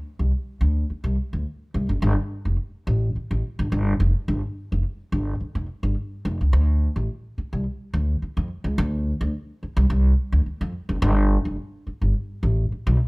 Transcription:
0.19 0.30 C2 medium
0.61 0.83 D2 medium
0.90 muted upright bass stroke soft
1.04 1.14 C2 medium
1.33 1.43 D2 medium
1.74 1.86 C2 medium
1.89 1.99 F#1 medium
2.02 2.14 G1 loud
2.45 2.56 F1 medium
2.87 3.09 A1 medium
3.16 muted upright bass stroke soft
3.31 3.41 A1 medium
3.59 3.69 G1 medium
3.72 3.93 G1 medium
4.00 4.11 F1 medium
4.28 4.39 G1 loud
4.72 4.82 F1 medium
5.12 5.34 G1 medium
5.40 muted upright bass stroke soft
5.55 5.65 F1 medium
5.83 5.93 G1 medium
6.25 6.36 F1 medium
6.41 6.51 C#2 medium
6.53 6.86 D2 loud
6.96 7.06 A1 medium
7.38 muted upright bass stroke medium
7.53 7.63 C2 medium
7.94 8.15 D2 medium
8.22 muted upright bass stroke soft
8.37 8.47 F2 medium
8.64 8.74 C#2 medium
8.78 9.11 D2 loud
9.21 9.31 D2 loud
9.63 muted upright bass stroke medium
9.77 9.87 C2 loud
9.90 10.12 C2 loud
10.32 10.43 D2 medium
10.46 muted upright bass stroke soft
10.61 10.71 F2 medium
10.89 10.99 F#1 medium
11.02 11.35 G1 loud
11.45 11.55 F1 medium
11.87 muted upright bass stroke soft
12.01 12.12 G1 medium
12.43 12.65 A1 medium
12.72 muted upright bass stroke soft
12.87 12.97 B1 loud

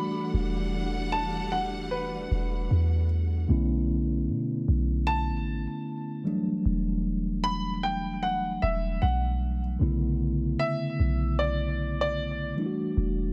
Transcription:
0.00 3.05 E3 medium
0.00 3.46 E3 medium
0.00 3.06 G3 medium
0.00 3.46 G3 medium
0.00 3.06 A3 medium
0.00 3.07 D4 medium
0.00 3.46 D4 medium
0.00 3.07 F#4 medium
0.00 3.45 A4 medium
0.00 3.46 F#5 medium
0.00 0.30 B5 medium
0.34 2.27 E1 loud
1.12 1.49 A5 loud
1.52 1.61 F#5 loud
1.91 3.06 B4 medium
2.31 2.69 E1 loud
2.71 3.46 E2 loud
3.47 4.30 B1 loud
3.47 6.21 D3 medium
3.47 6.21 A3 medium
3.47 6.22 B3 medium
3.47 6.22 C#4 medium
3.47 6.23 E4 medium
4.29 4.66 B2 loud
4.68 5.32 B1 loud
5.07 6.21 A5 loud
5.31 5.68 A1 loud
6.24 9.37 E3 medium
6.24 9.37 G3 medium
6.24 9.38 A3 medium
6.24 9.38 D4 medium
6.28 9.39 F#3 medium
6.66 8.59 E1 loud
7.44 7.80 B5 loud
7.83 8.24 G5 loud
8.23 8.63 F#5 medium
8.62 9.01 E1 loud
8.62 9.03 E5 medium
9.02 9.78 B1 loud
9.02 9.60 F#5 medium
9.79 10.57 B1 loud
9.79 12.54 C#3 medium
9.79 12.52 D3 medium
9.79 12.53 A3 medium
9.79 12.53 B3 medium
9.79 12.54 E4 medium
10.59 11.41 E5 loud
11.00 12.53 B1 loud
11.39 12.00 D5 loud
12.01 12.53 D5 loud
12.56 13.32 E3 medium
12.56 13.32 G3 medium
12.56 13.32 A3 medium
12.56 13.32 D4 medium
12.60 12.66 E4 medium
12.66 13.32 F#4 medium
12.97 13.32 E1 loud

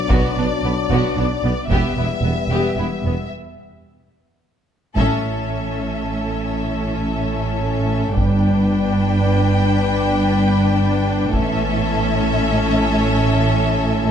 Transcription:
0.00 1.52 F#3 medium
0.00 1.52 D4 medium
0.00 1.66 D5 medium
0.09 0.17 B1 medium
0.09 0.22 B1 medium
0.09 0.19 B2 medium
0.09 0.36 B3 medium
0.09 0.35 F#4 medium
0.09 taiko medium
0.36 0.44 B1 soft
0.36 0.48 B1 soft
0.36 0.46 B2 soft
0.36 0.46 B3 soft
0.36 0.45 D4 soft
0.62 0.70 B1 soft
0.62 0.75 B1 soft
0.62 0.72 B2 soft
0.62 0.72 B3 soft
0.62 0.73 B3 soft
0.89 0.97 B1 medium
0.89 1.01 B1 medium
0.89 0.98 B2 medium
0.89 1.15 B3 medium
0.89 1.16 F#4 soft
0.89 taiko medium
1.16 1.24 B1 soft
1.16 1.28 B1 soft
1.16 1.25 B2 soft
1.16 1.25 B3 soft
1.16 1.25 D4 soft
1.43 1.51 B1 soft
1.43 1.54 B1 soft
1.43 1.52 B2 soft
1.43 1.52 B3 soft
1.43 1.53 B3 soft
1.68 1.76 E1 soft
1.68 1.82 E1 medium
1.68 1.78 E2 medium
1.68 3.28 G3 soft
1.68 3.28 B3 soft
1.68 1.96 B3 medium
1.68 1.96 G4 soft
1.68 3.29 E5 soft
1.68 taiko medium
1.96 2.04 E1 soft
1.96 2.09 E1 soft
1.96 2.05 E2 soft
1.96 2.06 B3 soft
1.96 2.06 E4 soft
2.22 2.30 E1 soft
2.22 2.35 E1 soft
2.22 2.32 E2 soft
2.22 2.32 B3 soft
2.22 2.33 B3 soft
2.49 2.57 E1 soft
2.49 2.61 E1 soft
2.49 2.59 E2 soft
2.49 2.77 B3 soft
2.49 2.77 G4 soft
2.77 2.85 E1 soft
2.77 2.89 E1 soft
2.77 2.86 E2 soft
2.77 2.87 B3 soft
2.77 2.87 E4 soft
3.04 3.12 E1 soft
3.04 3.16 E1 soft
3.04 3.13 E2 soft
3.04 3.14 B3 soft
4.96 8.12 A1 medium
4.96 8.12 A2 medium
4.96 8.12 A3 soft
4.96 8.12 C#4 soft
4.96 8.13 C#4 soft
4.96 8.12 A4 soft
4.96 8.13 E5 soft
4.96 taiko soft
8.16 11.29 G1 soft
8.16 11.30 G2 soft
8.16 12.09 B3 soft
8.16 11.34 D4 soft
8.16 11.30 D4 soft
8.16 11.33 B4 soft
8.16 11.33 G5 soft
8.16 taiko medium
11.33 14.11 A1 soft
11.33 14.11 A2 medium
11.33 14.11 C#4 medium
11.33 14.11 A4 medium
11.33 14.11 E5 medium
11.33 taiko medium
12.13 14.11 A3 medium

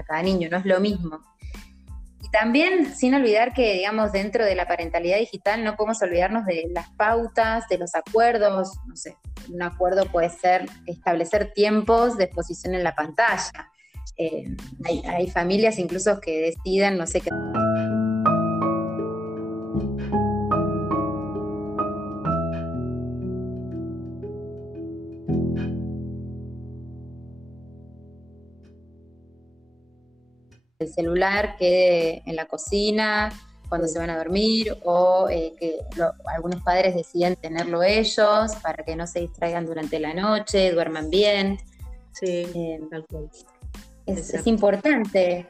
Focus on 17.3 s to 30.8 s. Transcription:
17.30 17.51 E2 medium
17.30 17.57 B2 soft
17.30 17.57 E3 soft
17.30 17.57 E4 soft
17.30 17.41 G#4 soft
17.30 17.55 E5 medium
17.30 17.52 F#5 soft
17.30 17.57 G#5 medium
17.30 17.54 E6 medium
17.30 17.54 F#6 medium
17.30 17.56 G#6 medium
17.54 19.71 A2 medium
17.54 18.22 E5 medium
17.54 18.26 E6 medium
17.90 18.48 A3 soft
18.26 18.85 E3 soft
18.26 18.60 D#5 medium
18.26 18.62 D#6 medium
18.62 19.22 E4 soft
18.62 19.71 C#5 medium
18.62 19.75 C#6 medium
18.99 19.59 A4 soft
19.37 19.75 E4 soft
19.74 22.22 C#2 soft
20.12 20.77 G#2 soft
20.12 20.50 G#4 soft
20.12 20.52 G#5 medium
20.51 21.18 E3 soft
20.51 20.91 D#5 medium
20.51 20.93 D#6 medium
20.91 21.61 D#4 soft
20.91 21.76 C#5 soft
20.91 21.79 C#6 medium
21.35 22.07 G#4 soft
21.79 22.26 D#4 soft
21.79 22.23 D#5 soft
21.79 22.26 D#6 medium
22.25 25.23 E2 soft
22.25 23.66 E5 soft
22.25 23.70 E6 medium
22.74 23.51 B2 soft
23.22 24.00 F#3 soft
23.71 24.53 E4 soft
24.23 25.08 G#4 soft
24.75 25.28 E4 soft
25.28 28.60 E2 soft
25.28 28.60 B2 soft
25.28 28.60 G#3 soft
25.28 28.61 B3 soft
25.28 28.61 E4 soft
25.28 28.61 F#4 soft

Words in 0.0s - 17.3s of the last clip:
cada niño, no es lo mismo. Y también sin olvidar que, digamos, dentro de la parentalidad digital no podemos olvidarnos de las pautas, de los acuerdos, no sé, un acuerdo puede ser establecer tiempos de exposición en la pantalla. Eh, hay, familias incluso que deciden, no sé, que